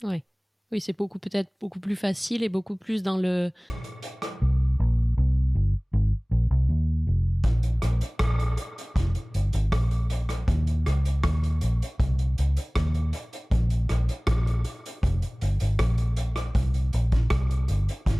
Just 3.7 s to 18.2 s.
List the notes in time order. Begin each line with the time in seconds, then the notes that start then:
3.84 closed hi-hat
4.02 closed hi-hat
4.22 cross-stick, closed hi-hat
4.42 C2
4.80 A#1
5.18 C2
5.55 G1
5.93 G#1
6.31 A#1
6.51 C2
6.69 D#2
7.07 F1
7.44 A#1, kick, closed hi-hat
7.63 closed hi-hat
7.82 A#1, cross-stick, closed hi-hat
8.01 closed hi-hat
8.19 A#1, kick, cross-stick, closed hi-hat
8.40 closed hi-hat
8.57 closed hi-hat
8.78 closed hi-hat
8.96 F1, kick, closed hi-hat
9.15 closed hi-hat
9.34 G1, closed hi-hat
9.53 G#1, closed hi-hat
9.72 A#1, kick, cross-stick, closed hi-hat
9.91 closed hi-hat
10.10 closed hi-hat
10.29 cross-stick, closed hi-hat
10.48 D#2, kick, closed hi-hat
10.67 closed hi-hat
10.86 C#2, cross-stick, closed hi-hat
11.05 closed hi-hat
11.24 D#2, kick, cross-stick, closed hi-hat
11.44 closed hi-hat
11.61 A#1, closed hi-hat
11.82 closed hi-hat
12.00 C2, kick, closed hi-hat
12.19 closed hi-hat
12.38 C#2, closed hi-hat
12.57 closed hi-hat
12.76 D#2, kick, cross-stick, closed hi-hat
12.94 closed hi-hat
13.13 closed hi-hat
13.33 closed hi-hat
13.51 A#1, kick, closed hi-hat
13.70 closed hi-hat
13.89 A#1, cross-stick, closed hi-hat
14.09 closed hi-hat
14.27 A#1, kick, cross-stick, closed hi-hat
14.47 closed hi-hat
14.64 closed hi-hat
14.86 closed hi-hat
15.03 F1, kick, closed hi-hat
15.22 closed hi-hat
15.41 G1, closed hi-hat
15.60 G#1, closed hi-hat
15.79 A#1, kick, cross-stick, closed hi-hat
15.98 closed hi-hat
16.16 closed hi-hat
16.36 cross-stick, closed hi-hat
16.55 C2, kick, closed hi-hat
16.74 closed hi-hat
16.93 A#1, closed hi-hat
17.12 kick, closed hi-hat
17.30 C2, kick, cross-stick, closed hi-hat
17.51 closed hi-hat
17.68 G1, closed hi-hat
17.89 closed hi-hat
18.06 G#1, kick, closed hi-hat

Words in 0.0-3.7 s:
Oui, oui, c'est beaucoup peut-être beaucoup plus facile et beaucoup plus dans le